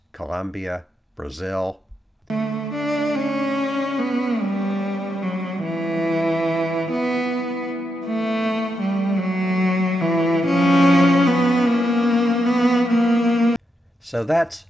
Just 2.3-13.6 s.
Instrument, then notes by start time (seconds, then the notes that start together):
cello
Already playing: A3
2.73 D4
3.15 C#4
3.98 B3
4.40 G3
5.22 F#3
5.62 E3
6.92 B3
8.06 A3
8.81 G3
9.18 F#3
10.01 E3
10.45 F3 C#4
11.27 B3
11.65 A#3
12.46 B3
12.89 A#3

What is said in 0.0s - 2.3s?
Colombia, Brazil,